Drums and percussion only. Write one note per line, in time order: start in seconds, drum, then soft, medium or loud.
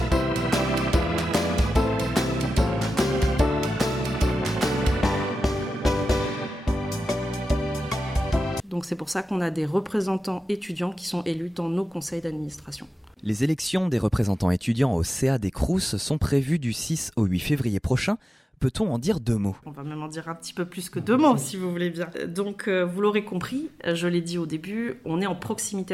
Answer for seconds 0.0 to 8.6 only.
0.12 kick loud
0.12 ride medium
0.12 tambourine medium
0.36 ride medium
0.36 tambourine medium
0.53 snare loud
0.53 clap loud
0.53 ride medium
0.53 tambourine loud
0.77 ride medium
0.77 tambourine soft
0.93 kick loud
0.93 ride medium
0.93 tambourine medium
1.18 clap medium
1.18 ride medium
1.18 tambourine medium
1.34 snare loud
1.34 clap loud
1.34 ride medium
1.34 tambourine medium
1.58 kick loud
1.58 snare soft
1.58 ride medium
1.58 tambourine soft
1.75 kick loud
1.75 ride medium
1.75 tambourine medium
1.99 ride medium
1.99 tambourine medium
2.17 snare loud
2.17 clap loud
2.17 ride medium
2.17 tambourine loud
2.40 ride medium
2.40 tambourine soft
2.56 kick loud
2.56 ride medium
2.56 tambourine medium
2.82 snare soft
2.82 clap medium
2.82 ride medium
2.82 tambourine soft
2.98 snare loud
2.98 clap medium
2.98 ride medium
2.98 tambourine loud
3.22 kick loud
3.22 snare soft
3.22 ride medium
3.22 tambourine medium
3.38 kick loud
3.38 ride medium
3.38 tambourine medium
3.63 ride medium
3.63 tambourine medium
3.81 snare loud
3.81 clap loud
3.81 ride medium
3.81 tambourine loud
4.04 ride medium
4.04 tambourine medium
4.21 kick loud
4.21 ride medium
4.21 tambourine medium
4.46 snare soft
4.46 clap medium
4.46 ride medium
4.46 tambourine soft
4.62 snare loud
4.62 clap medium
4.62 ride medium
4.62 tambourine loud
4.86 kick medium
4.86 ride medium
4.86 tambourine medium
5.03 kick loud
5.03 snare loud
5.03 crash medium
5.44 kick loud
5.44 snare loud
5.85 kick medium
5.85 snare medium
6.09 kick loud
6.09 snare loud
6.09 crash medium
6.68 kick medium
6.68 closed hi-hat medium
6.92 closed hi-hat medium
7.09 cross-stick medium
7.09 closed hi-hat medium
7.33 closed hi-hat medium
7.50 kick medium
7.50 closed hi-hat medium
7.75 closed hi-hat medium
7.91 cross-stick loud
7.91 closed hi-hat medium
8.15 kick medium
8.15 cross-stick soft
8.15 closed hi-hat medium
8.32 kick medium
8.32 closed hi-hat medium
8.57 closed hi-hat medium